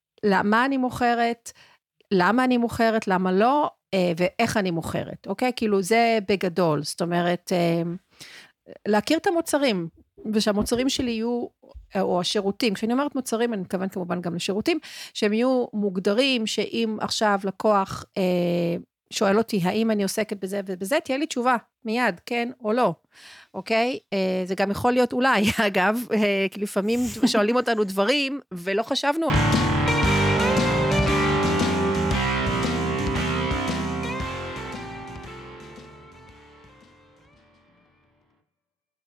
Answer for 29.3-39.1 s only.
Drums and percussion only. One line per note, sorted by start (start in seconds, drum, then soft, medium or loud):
29.34 kick medium
29.34 open hi-hat soft
29.52 snare loud
29.52 open hi-hat medium
29.87 open hi-hat soft
30.03 kick loud
30.03 open hi-hat medium
30.39 open hi-hat soft
30.56 snare loud
30.56 open hi-hat medium
30.91 open hi-hat soft
30.99 kick medium
30.99 snare soft
31.07 kick medium
31.07 open hi-hat medium
31.43 snare soft
31.43 open hi-hat soft
31.59 snare medium
31.59 open hi-hat medium
31.94 open hi-hat soft
32.11 kick loud
32.11 open hi-hat medium
32.46 kick medium
32.46 open hi-hat soft
32.63 snare loud
32.63 open hi-hat medium
32.98 open hi-hat soft
33.07 kick medium
33.15 kick medium
33.15 open hi-hat medium
33.51 kick medium
33.51 open hi-hat soft
33.67 snare medium
33.67 open hi-hat medium
34.03 open hi-hat soft
34.20 kick loud
34.20 open hi-hat medium
34.56 open hi-hat soft
34.72 snare loud
34.72 open hi-hat medium
35.07 open hi-hat soft
35.16 kick medium
35.23 kick medium
35.23 open hi-hat medium
35.60 snare soft
35.60 open hi-hat soft
35.76 snare loud
35.76 open hi-hat medium
36.11 open hi-hat soft
36.29 kick loud
36.29 open hi-hat medium
36.64 kick medium
36.64 open hi-hat soft
36.80 snare loud
36.80 open hi-hat medium
37.16 open hi-hat soft
37.25 kick medium
37.33 kick medium
37.33 snare medium
37.53 snare soft
37.68 high tom medium
37.77 high tom medium
37.85 mid tom medium
38.04 mid tom medium
38.21 floor tom medium
38.30 floor tom medium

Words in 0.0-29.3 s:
למה אני מוכרת, למה אני מוכרת, למה לא, אה, ואיך אני מוכרת, אוקיי? כאילו זה בגדול, זאת אומרת, אה, להכיר את המוצרים, ושהמוצרים שלי יהיו, או השירותים, כשאני אומרת מוצרים, אני מתכוונת כמובן גם לשירותים, שהם יהיו מוגדרים, שאם עכשיו לקוח אה, שואל אותי האם אני עוסקת בזה ובזה, תהיה לי תשובה מיד, כן או לא, אוקיי? אה, זה גם יכול להיות אולי, אגב, אה, כי לפעמים שואלים אותנו דברים ולא חשבנו